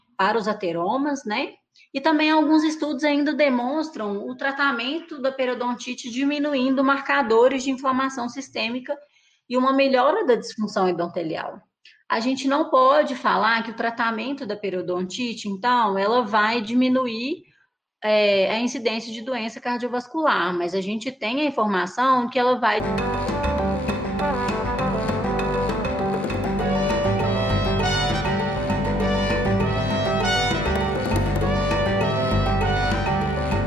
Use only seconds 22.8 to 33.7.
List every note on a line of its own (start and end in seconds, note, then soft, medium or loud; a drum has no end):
22.80 23.38 G1 medium
22.80 23.08 G3 medium
22.80 22.98 A3 medium
22.80 23.08 G4 medium
22.80 23.08 G5 medium
22.80 high bongo soft
22.80 short guiro medium
22.98 23.31 B3 medium
22.98 high bongo medium
22.98 high conga soft
22.98 high timbale medium
22.98 long guiro medium
22.98 claves medium
23.13 23.38 B3 medium
23.13 23.38 B4 medium
23.13 23.38 D5 medium
23.13 high bongo soft
23.13 high conga soft
23.13 high timbale medium
23.28 23.74 D4 medium
23.28 high bongo medium
23.28 high conga loud
23.28 high timbale medium
23.28 short guiro medium
23.43 23.85 D2 medium
23.43 23.56 C4 medium
23.43 23.56 C5 medium
23.43 23.56 D5 medium
23.43 high timbale medium
23.43 short guiro medium
23.43 claves medium
23.58 23.71 G3 medium
23.58 23.71 G4 medium
23.58 23.71 G5 medium
23.58 high bongo medium
23.58 high conga soft
23.58 long guiro medium
23.73 23.98 C4 medium
23.73 23.99 C5 medium
23.73 23.99 D5 medium
23.73 high bongo soft
23.73 high conga soft
23.88 24.58 G1 medium
23.88 high bongo medium
23.88 low bongo medium
23.88 high conga medium
23.88 high timbale loud
23.88 low timbale medium
23.88 short guiro medium
23.88 claves medium
24.04 24.16 G3 medium
24.04 24.16 G4 medium
24.04 24.17 G5 medium
24.04 high bongo soft
24.04 short guiro medium
24.19 24.44 G3 medium
24.19 24.35 D4 loud
24.19 24.44 G4 medium
24.19 24.44 G5 medium
24.19 high bongo medium
24.19 high conga soft
24.19 high timbale medium
24.19 long guiro medium
24.34 24.49 B3 loud
24.34 high bongo soft
24.34 high conga soft
24.48 24.63 A3 medium
24.48 24.73 B3 medium
24.48 24.74 B4 medium
24.48 24.74 D5 medium
24.48 high bongo medium
24.48 high conga loud
24.48 high timbale medium
24.48 short guiro medium
24.48 claves medium
24.64 25.06 A1 medium
24.64 24.77 B3 loud
24.64 high conga soft
24.64 short guiro medium
24.78 24.91 G3 medium
24.78 24.95 C4 loud
24.78 24.92 G4 medium
24.78 24.92 G5 medium
24.78 high bongo medium
24.78 high conga soft
24.78 low conga medium
24.78 high timbale medium
24.78 long guiro medium
24.78 claves medium
24.94 25.25 A3 medium
24.94 25.19 C4 medium
24.94 25.19 C5 medium
24.94 25.19 E5 medium
24.94 high bongo soft
24.94 high conga soft
25.09 25.79 G1 loud
25.09 high bongo medium
25.09 low bongo medium
25.09 high conga medium
25.09 high timbale medium
25.09 low timbale medium
25.09 short guiro medium
25.23 25.49 G3 medium
25.23 25.71 B3 loud
25.23 25.49 G4 medium
25.23 25.49 G5 medium
25.23 high bongo soft
25.23 high conga medium
25.23 short guiro medium
25.39 high bongo medium
25.39 high conga soft
25.39 high timbale medium
25.39 long guiro medium
25.39 claves medium
25.54 25.79 B3 medium
25.54 25.79 B4 medium
25.54 25.79 D5 medium
25.54 high bongo soft
25.54 high conga soft
25.54 high timbale medium
25.69 25.86 A3 medium
25.69 high bongo medium
25.69 high conga loud
25.69 high timbale medium
25.69 short guiro medium
25.84 26.26 D2 medium
25.84 26.30 G3 medium
25.84 25.97 C4 medium
25.84 25.97 C5 medium
25.84 25.97 D5 medium
25.84 high timbale loud
25.84 short guiro medium
25.84 claves medium
25.99 26.12 G3 medium
25.99 26.12 G4 medium
25.99 26.13 G5 medium
25.99 high bongo medium
25.99 high conga soft
25.99 long guiro medium
26.14 26.39 C4 medium
26.14 26.40 C5 medium
26.14 26.40 D5 medium
26.14 high bongo loud
26.14 high conga soft
26.24 low bongo loud
26.29 26.99 G1 loud
26.29 high conga medium
26.29 high timbale medium
26.29 short guiro medium
26.29 claves medium
26.34 low bongo medium
26.44 26.57 G3 medium
26.44 26.57 G4 medium
26.44 26.57 G5 medium
26.44 low bongo loud
26.44 short guiro medium
26.59 26.84 G3 medium
26.59 27.17 F#4 medium
26.59 26.85 B4 medium
26.59 27.17 B4 medium
26.59 27.17 D5 loud
26.59 26.85 F#5 medium
26.59 cowbell loud
26.59 high conga soft
26.59 low agogo medium
26.59 long guiro medium
26.75 high conga soft
26.75 low agogo medium
26.89 27.02 B3 medium
26.89 27.02 B4 medium
26.89 27.03 D5 medium
26.89 cowbell medium
26.89 high conga loud
26.89 low agogo loud
26.89 short guiro medium
26.89 claves medium
27.04 27.47 A1 loud
27.04 27.29 G3 loud
27.04 27.30 G4 medium
27.04 27.30 G5 loud
27.04 cowbell medium
27.04 high conga soft
27.04 short guiro medium
27.19 27.77 G4 medium
27.19 27.77 C5 medium
27.19 27.81 E5 loud
27.19 cowbell medium
27.19 high conga soft
27.19 low conga medium
27.19 low agogo loud
27.19 long guiro medium
27.19 claves medium
27.35 27.60 C4 medium
27.35 27.60 C5 medium
27.35 27.60 E5 medium
27.35 high conga soft
27.49 28.19 G1 loud
27.49 cowbell medium
27.49 high conga medium
27.49 low agogo loud
27.49 short guiro medium
27.65 27.90 G3 medium
27.65 27.90 G4 medium
27.65 27.90 G5 loud
27.65 cowbell medium
27.65 high conga medium
27.65 short guiro medium
27.79 28.37 B4 loud
27.79 28.26 D5 medium
27.79 28.09 F#5 loud
27.79 cowbell loud
27.79 high conga soft
27.79 low agogo loud
27.79 long guiro medium
27.79 claves medium
27.95 28.20 B3 medium
27.95 28.20 B4 medium
27.95 28.20 D5 medium
27.95 high conga soft
27.95 low agogo medium
28.09 28.19 G5 loud
28.09 cowbell medium
28.09 high conga loud
28.09 short guiro medium
28.25 28.53 D2 loud
28.25 28.50 G3 loud
28.25 28.50 G4 loud
28.25 28.82 G4 medium
28.25 28.82 A4 medium
28.25 28.68 D5 medium
28.25 28.50 G5 loud
28.25 low agogo loud
28.25 short guiro medium
28.25 claves medium
28.39 cowbell medium
28.39 high conga soft
28.39 low agogo medium
28.39 long guiro medium
28.55 28.69 A1 medium
28.55 28.80 C4 medium
28.55 28.80 C5 medium
28.55 28.81 D5 medium
28.55 high conga soft
28.70 29.40 G1 loud
28.70 cowbell medium
28.70 high conga medium
28.70 low agogo loud
28.70 short guiro medium
28.70 claves medium
28.85 28.98 B3 medium
28.85 28.98 B4 medium
28.85 28.98 D5 medium
28.85 cowbell medium
28.85 high conga medium
28.85 low agogo medium
28.85 short guiro medium
29.00 29.25 G3 medium
29.00 29.58 F#4 medium
29.00 29.25 B4 medium
29.00 29.57 B4 medium
29.00 29.57 D5 loud
29.00 29.25 F#5 loud
29.00 cowbell loud
29.00 high conga soft
29.00 low agogo medium
29.00 long guiro medium
29.15 high conga soft
29.15 low agogo medium
29.30 29.43 B3 medium
29.30 29.43 B4 medium
29.30 29.43 D5 medium
29.30 cowbell medium
29.30 high conga loud
29.30 low agogo loud
29.30 short guiro medium
29.30 claves medium
29.45 29.87 A1 loud
29.45 29.70 G3 loud
29.45 29.70 G4 medium
29.45 29.71 G5 medium
29.45 cowbell medium
29.45 high conga soft
29.45 short guiro medium
29.60 30.18 G4 medium
29.60 30.18 C5 medium
29.60 30.22 E5 loud
29.60 cowbell loud
29.60 high conga soft
29.60 low conga medium
29.60 low agogo loud
29.60 long guiro medium
29.60 claves medium
29.76 30.00 C4 medium
29.76 30.00 C5 medium
29.76 30.00 E5 medium
29.76 high conga soft
29.76 low conga medium
29.90 30.60 G1 medium
29.90 cowbell medium
29.90 high conga loud
29.90 low agogo medium
29.90 short guiro medium
30.05 30.30 G3 medium
30.05 30.30 G4 medium
30.05 30.31 G5 medium
30.05 cowbell medium
30.05 short guiro medium
30.20 30.78 B4 medium
30.20 30.66 D5 loud
30.20 30.50 F#5 loud
30.20 cowbell loud
30.20 high conga soft
30.20 low agogo loud
30.20 long guiro medium
30.20 claves medium
30.35 30.60 B3 medium
30.35 30.61 B4 medium
30.35 30.61 D5 medium
30.35 high conga soft
30.35 low agogo medium
30.51 30.59 E5 loud
30.51 cowbell medium
30.51 high conga loud
30.51 short guiro medium
30.66 30.94 D2 loud
30.66 30.91 G3 medium
30.66 30.91 G4 loud
30.66 31.23 G4 medium
30.66 31.23 A4 medium
30.66 31.09 D5 medium
30.66 30.91 G5 medium
30.66 high bongo medium
30.66 low agogo loud
30.66 short guiro medium
30.66 claves medium
30.75 high bongo loud
30.81 cowbell loud
30.81 high conga soft
30.81 low agogo loud
30.81 long guiro medium
30.95 31.10 A1 medium
30.95 31.21 C4 medium
30.95 31.21 C5 medium
30.95 31.21 D5 medium
30.95 low bongo medium
30.95 high conga soft
31.05 low bongo loud
31.11 31.81 G1 loud
31.11 cowbell medium
31.11 high conga loud
31.11 low timbale medium
31.11 low agogo loud
31.11 short guiro medium
31.11 claves medium
31.16 low bongo loud
31.26 31.39 B3 medium
31.26 31.39 B4 medium
31.26 31.39 D5 medium
31.26 cowbell medium
31.26 high conga medium
31.26 low agogo medium
31.26 short guiro medium
31.36 low bongo loud
31.41 31.66 G3 medium
31.41 31.98 F#4 medium
31.41 31.66 B4 medium
31.41 31.98 B4 medium
31.41 31.98 D5 loud
31.41 31.67 F#5 medium
31.41 cowbell loud
31.41 high conga soft
31.41 low agogo medium
31.41 long guiro medium
31.56 high conga soft
31.56 low agogo medium
31.71 31.83 B3 medium
31.71 31.84 B4 medium
31.71 31.84 D5 medium
31.71 cowbell medium
31.71 high conga loud
31.71 low agogo loud
31.71 short guiro medium
31.71 claves medium
31.86 32.28 A1 loud
31.86 32.10 G3 medium
31.86 32.11 G4 medium
31.86 32.11 G5 loud
31.86 cowbell medium
31.86 high conga soft
31.86 short guiro medium
32.01 32.58 G4 medium
32.01 32.59 C5 medium
32.01 32.62 E5 loud
32.01 cowbell medium
32.01 high conga soft
32.01 low conga medium
32.01 low agogo loud
32.01 long guiro medium
32.01 claves medium
32.16 32.41 C4 medium
32.16 32.41 C5 medium
32.16 32.41 E5 medium
32.16 high conga soft
32.31 33.01 G1 loud
32.31 cowbell medium
32.31 high conga medium
32.31 low agogo medium
32.31 short guiro medium
32.46 32.71 G3 medium
32.46 32.71 G4 medium
32.46 32.71 G5 medium
32.46 cowbell medium
32.46 short guiro medium
32.61 33.18 B4 medium
32.61 33.05 D5 medium
32.61 32.91 F#5 loud
32.61 cowbell loud
32.61 high conga soft
32.61 low agogo loud
32.61 long guiro medium
32.61 claves medium
32.76 33.01 B3 medium
32.76 33.01 B4 medium
32.76 33.01 D5 medium
32.76 high conga soft
32.76 low agogo medium
32.91 33.06 G5 loud
32.91 cowbell medium
32.91 high conga loud
32.91 short guiro medium
33.06 33.48 D2 medium
33.06 33.31 G3 medium
33.06 33.32 G4 medium
33.06 33.63 G4 medium
33.06 33.63 A4 medium
33.06 33.52 D5 medium
33.06 33.32 G5 loud
33.06 low agogo loud
33.06 short guiro medium
33.06 claves medium
33.21 cowbell medium
33.21 high conga soft
33.21 low agogo medium
33.21 long guiro medium
33.37 33.61 C4 medium
33.37 33.61 C5 medium
33.37 33.61 D5 medium
33.37 high conga soft
33.51 33.66 G1 loud
33.51 cowbell medium
33.51 high conga medium
33.51 low timbale medium
33.51 low agogo loud
33.51 short guiro medium
33.51 claves medium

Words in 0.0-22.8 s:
para os ateromas, né? E também alguns estudos ainda demonstram o tratamento da periodontite diminuindo marcadores de inflamação sistêmica e uma melhora da disfunção endotelial. A gente não pode falar que o tratamento da periodontite, então, ela vai diminuir é, a incidência de doença cardiovascular, mas a gente tem a informação que ela vai